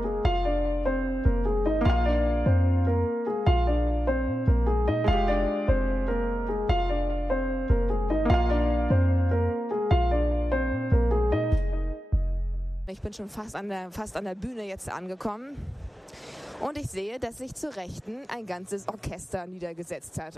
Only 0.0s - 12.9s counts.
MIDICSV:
0, 0, Header, 1, 4, 480
1, 0, Start_track
1, 0, Tempo, 402685
1, 292, Time_signature, 4, 2, 24, 8
1, 15346, End_track
2, 0, Start_track
2, 0, Title_t, "Grand piano"
2, 0, Program_c, 0, 0
2, 47, Note_on_c, 0, 68, 69
2, 57, Note_on_c, 0, 56, 54
2, 268, Note_off_c, 0, 68, 0
2, 273, Note_off_c, 0, 56, 0
2, 298, Note_on_c, 0, 77, 112
2, 307, Note_on_c, 0, 65, 87
2, 513, Note_off_c, 0, 77, 0
2, 519, Note_off_c, 0, 65, 0
2, 536, Note_on_c, 0, 74, 81
2, 546, Note_on_c, 0, 62, 61
2, 986, Note_off_c, 0, 74, 0
2, 991, Note_off_c, 0, 62, 0
2, 1018, Note_on_c, 0, 72, 83
2, 1027, Note_on_c, 0, 60, 66
2, 1466, Note_off_c, 0, 72, 0
2, 1471, Note_off_c, 0, 60, 0
2, 1489, Note_on_c, 0, 70, 73
2, 1499, Note_on_c, 0, 58, 63
2, 1708, Note_off_c, 0, 70, 0
2, 1714, Note_off_c, 0, 58, 0
2, 1729, Note_on_c, 0, 68, 74
2, 1739, Note_on_c, 0, 56, 54
2, 1949, Note_off_c, 0, 68, 0
2, 1954, Note_off_c, 0, 56, 0
2, 1973, Note_on_c, 0, 75, 83
2, 1982, Note_on_c, 0, 63, 67
2, 2191, Note_off_c, 0, 75, 0
2, 2196, Note_off_c, 0, 63, 0
2, 2209, Note_on_c, 0, 77, 106
2, 2219, Note_on_c, 0, 65, 87
2, 2429, Note_off_c, 0, 77, 0
2, 2434, Note_off_c, 0, 65, 0
2, 2449, Note_on_c, 0, 74, 90
2, 2459, Note_on_c, 0, 62, 69
2, 2902, Note_off_c, 0, 74, 0
2, 2907, Note_off_c, 0, 62, 0
2, 2931, Note_on_c, 0, 72, 72
2, 2941, Note_on_c, 0, 60, 65
2, 3383, Note_off_c, 0, 72, 0
2, 3388, Note_off_c, 0, 60, 0
2, 3418, Note_on_c, 0, 70, 83
2, 3428, Note_on_c, 0, 58, 60
2, 3867, Note_off_c, 0, 70, 0
2, 3872, Note_off_c, 0, 58, 0
2, 3890, Note_on_c, 0, 68, 76
2, 3900, Note_on_c, 0, 56, 54
2, 4109, Note_off_c, 0, 68, 0
2, 4115, Note_off_c, 0, 56, 0
2, 4129, Note_on_c, 0, 77, 99
2, 4139, Note_on_c, 0, 65, 78
2, 4349, Note_off_c, 0, 77, 0
2, 4354, Note_off_c, 0, 65, 0
2, 4375, Note_on_c, 0, 74, 79
2, 4384, Note_on_c, 0, 62, 60
2, 4825, Note_off_c, 0, 74, 0
2, 4830, Note_off_c, 0, 62, 0
2, 4854, Note_on_c, 0, 72, 87
2, 4864, Note_on_c, 0, 60, 64
2, 5304, Note_off_c, 0, 72, 0
2, 5310, Note_off_c, 0, 60, 0
2, 5336, Note_on_c, 0, 70, 72
2, 5346, Note_on_c, 0, 58, 66
2, 5552, Note_off_c, 0, 70, 0
2, 5558, Note_off_c, 0, 58, 0
2, 5559, Note_on_c, 0, 68, 82
2, 5569, Note_on_c, 0, 56, 61
2, 5783, Note_off_c, 0, 68, 0
2, 5789, Note_off_c, 0, 56, 0
2, 5812, Note_on_c, 0, 75, 92
2, 5822, Note_on_c, 0, 63, 73
2, 6030, Note_off_c, 0, 75, 0
2, 6035, Note_off_c, 0, 63, 0
2, 6052, Note_on_c, 0, 77, 105
2, 6061, Note_on_c, 0, 65, 77
2, 6270, Note_off_c, 0, 77, 0
2, 6275, Note_off_c, 0, 65, 0
2, 6293, Note_on_c, 0, 74, 97
2, 6302, Note_on_c, 0, 62, 66
2, 6744, Note_off_c, 0, 74, 0
2, 6749, Note_off_c, 0, 62, 0
2, 6771, Note_on_c, 0, 72, 80
2, 6779, Note_on_c, 0, 60, 63
2, 7222, Note_off_c, 0, 72, 0
2, 7227, Note_off_c, 0, 60, 0
2, 7246, Note_on_c, 0, 70, 88
2, 7256, Note_on_c, 0, 58, 68
2, 7700, Note_off_c, 0, 70, 0
2, 7705, Note_off_c, 0, 58, 0
2, 7729, Note_on_c, 0, 68, 69
2, 7739, Note_on_c, 0, 56, 53
2, 7949, Note_off_c, 0, 68, 0
2, 7954, Note_off_c, 0, 56, 0
2, 7979, Note_on_c, 0, 77, 114
2, 7989, Note_on_c, 0, 65, 85
2, 8194, Note_off_c, 0, 77, 0
2, 8200, Note_off_c, 0, 65, 0
2, 8218, Note_on_c, 0, 74, 83
2, 8227, Note_on_c, 0, 62, 60
2, 8666, Note_off_c, 0, 74, 0
2, 8671, Note_off_c, 0, 62, 0
2, 8699, Note_on_c, 0, 72, 86
2, 8709, Note_on_c, 0, 60, 68
2, 9147, Note_off_c, 0, 72, 0
2, 9152, Note_off_c, 0, 60, 0
2, 9171, Note_on_c, 0, 70, 76
2, 9180, Note_on_c, 0, 58, 64
2, 9389, Note_off_c, 0, 70, 0
2, 9394, Note_off_c, 0, 58, 0
2, 9411, Note_on_c, 0, 68, 76
2, 9421, Note_on_c, 0, 56, 54
2, 9630, Note_off_c, 0, 68, 0
2, 9635, Note_off_c, 0, 56, 0
2, 9654, Note_on_c, 0, 75, 82
2, 9664, Note_on_c, 0, 63, 68
2, 9872, Note_off_c, 0, 75, 0
2, 9877, Note_off_c, 0, 63, 0
2, 9890, Note_on_c, 0, 77, 110
2, 9900, Note_on_c, 0, 65, 87
2, 10109, Note_off_c, 0, 77, 0
2, 10115, Note_off_c, 0, 65, 0
2, 10130, Note_on_c, 0, 74, 92
2, 10139, Note_on_c, 0, 62, 69
2, 10582, Note_off_c, 0, 74, 0
2, 10587, Note_off_c, 0, 62, 0
2, 10613, Note_on_c, 0, 72, 71
2, 10622, Note_on_c, 0, 60, 64
2, 11064, Note_off_c, 0, 72, 0
2, 11069, Note_off_c, 0, 60, 0
2, 11099, Note_on_c, 0, 70, 85
2, 11109, Note_on_c, 0, 58, 61
2, 11547, Note_off_c, 0, 70, 0
2, 11552, Note_off_c, 0, 58, 0
2, 11569, Note_on_c, 0, 68, 73
2, 11579, Note_on_c, 0, 56, 56
2, 11789, Note_off_c, 0, 68, 0
2, 11794, Note_off_c, 0, 56, 0
2, 11809, Note_on_c, 0, 77, 103
2, 11819, Note_on_c, 0, 65, 80
2, 12029, Note_off_c, 0, 77, 0
2, 12034, Note_off_c, 0, 65, 0
2, 12054, Note_on_c, 0, 74, 84
2, 12064, Note_on_c, 0, 62, 65
2, 12504, Note_off_c, 0, 74, 0
2, 12509, Note_off_c, 0, 62, 0
2, 12534, Note_on_c, 0, 72, 89
2, 12544, Note_on_c, 0, 60, 64
2, 12984, Note_off_c, 0, 72, 0
2, 12989, Note_off_c, 0, 60, 0
2, 13016, Note_on_c, 0, 70, 75
2, 13025, Note_on_c, 0, 58, 64
2, 13232, Note_off_c, 0, 70, 0
2, 13237, Note_off_c, 0, 58, 0
2, 13241, Note_on_c, 0, 68, 80
2, 13250, Note_on_c, 0, 56, 62
2, 13464, Note_off_c, 0, 68, 0
2, 13469, Note_off_c, 0, 56, 0
2, 13494, Note_on_c, 0, 75, 93
2, 13503, Note_on_c, 0, 63, 70
2, 13711, Note_off_c, 0, 75, 0
2, 13716, Note_off_c, 0, 63, 0
2, 15346, End_track
3, 0, Start_track
3, 0, Title_t, "Felt piano"
3, 0, Program_c, 1, 0
3, 0, Control_c, 1, 64, 127
3, 0, Note_on_c, 1, 56, 71
3, 0, Note_on_c, 1, 65, 65
3, 0, Note_on_c, 1, 67, 80
3, 2143, Note_off_c, 1, 56, 0
3, 2156, Note_on_c, 1, 58, 69
3, 2169, Note_off_c, 1, 65, 0
3, 2194, Note_off_c, 1, 67, 0
3, 2207, Note_on_c, 1, 65, 63
3, 2229, Control_c, 1, 64, 0
3, 2258, Note_on_c, 1, 77, 81
3, 2453, Control_c, 1, 64, 127
3, 5976, Note_off_c, 1, 58, 0
3, 6002, Note_off_c, 1, 65, 0
3, 6009, Note_on_c, 1, 56, 71
3, 6027, Note_off_c, 1, 77, 0
3, 6060, Note_on_c, 1, 65, 65
3, 6066, Control_c, 1, 64, 0
3, 6110, Note_on_c, 1, 67, 80
3, 6251, Control_c, 1, 64, 127
3, 9823, Note_off_c, 1, 56, 0
3, 9837, Note_on_c, 1, 58, 72
3, 9848, Note_off_c, 1, 65, 0
3, 9873, Note_off_c, 1, 67, 0
3, 9888, Note_on_c, 1, 65, 62
3, 9910, Control_c, 1, 64, 0
3, 9938, Note_on_c, 1, 77, 80
3, 10087, Control_c, 1, 64, 127
3, 13657, Note_off_c, 1, 58, 0
3, 13682, Note_off_c, 1, 65, 0
3, 13708, Note_off_c, 1, 77, 0
3, 13750, Control_c, 1, 64, 0
3, 15346, End_track
4, 0, Start_track
4, 0, Title_t, "808-style bass"
4, 0, Program_c, 2, 38
4, 0, Note_on_c, 2, 29, 100
4, 244, Note_off_c, 2, 29, 0
4, 292, Note_on_c, 2, 29, 115
4, 1444, Note_off_c, 2, 29, 0
4, 1492, Note_on_c, 2, 29, 111
4, 1973, Note_on_c, 2, 31, 98
4, 1990, Note_off_c, 2, 29, 0
4, 2200, Note_off_c, 2, 31, 0
4, 2212, Note_on_c, 2, 34, 113
4, 2903, Note_off_c, 2, 34, 0
4, 2932, Note_on_c, 2, 41, 100
4, 3623, Note_off_c, 2, 41, 0
4, 4132, Note_on_c, 2, 34, 110
4, 5092, Note_on_c, 2, 46, 96
4, 5110, Note_off_c, 2, 34, 0
4, 5320, Note_off_c, 2, 46, 0
4, 5332, Note_on_c, 2, 34, 108
4, 5812, Note_on_c, 2, 46, 97
4, 5830, Note_off_c, 2, 34, 0
4, 6040, Note_off_c, 2, 46, 0
4, 6052, Note_on_c, 2, 29, 113
4, 6513, Note_off_c, 2, 29, 0
4, 6771, Note_on_c, 2, 29, 100
4, 7924, Note_off_c, 2, 29, 0
4, 7972, Note_on_c, 2, 29, 113
4, 9124, Note_off_c, 2, 29, 0
4, 9172, Note_on_c, 2, 29, 108
4, 9652, Note_on_c, 2, 31, 101
4, 9670, Note_off_c, 2, 29, 0
4, 9880, Note_off_c, 2, 31, 0
4, 9893, Note_on_c, 2, 34, 114
4, 10584, Note_off_c, 2, 34, 0
4, 10612, Note_on_c, 2, 41, 103
4, 11303, Note_off_c, 2, 41, 0
4, 11812, Note_on_c, 2, 34, 107
4, 12772, Note_on_c, 2, 46, 97
4, 12790, Note_off_c, 2, 34, 0
4, 13000, Note_off_c, 2, 46, 0
4, 13012, Note_on_c, 2, 34, 108
4, 13491, Note_on_c, 2, 46, 97
4, 13509, Note_off_c, 2, 34, 0
4, 13720, Note_off_c, 2, 46, 0
4, 13731, Note_on_c, 2, 29, 111
4, 14193, Note_off_c, 2, 29, 0
4, 14451, Note_on_c, 2, 29, 99
4, 15346, Note_off_c, 2, 29, 0
4, 15346, End_track
0, 0, End_of_file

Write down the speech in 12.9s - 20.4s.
Ich bin schon fast an der, fast an der Bühne jetzt angekommen. Und ich sehe, dass sich zu Rechten ein ganzes Orchester niedergesetzt hat.